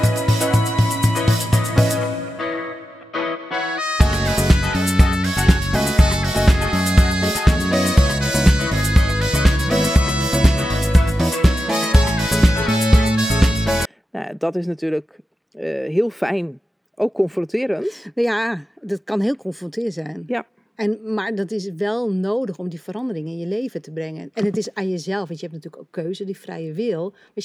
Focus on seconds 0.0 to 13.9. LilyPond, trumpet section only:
\new Staff \with { instrumentName = "Trumpet section" } { \time 4/4 \key fis \dorian \tempo 4 = 121 r1 | r2. cis''8 dis''8 | cis''8 b'4 a'4 cis''4 b'8 | a'8 fis'8 gis'2 cis''8 dis''8 |
cis''8 b'4 gis'4 b'8 cis''16 cis''16 e''8~ | e''2~ e''8 r8 cis''8 dis''8 | cis''8 b'4 a'4 cis''4 b'8 | }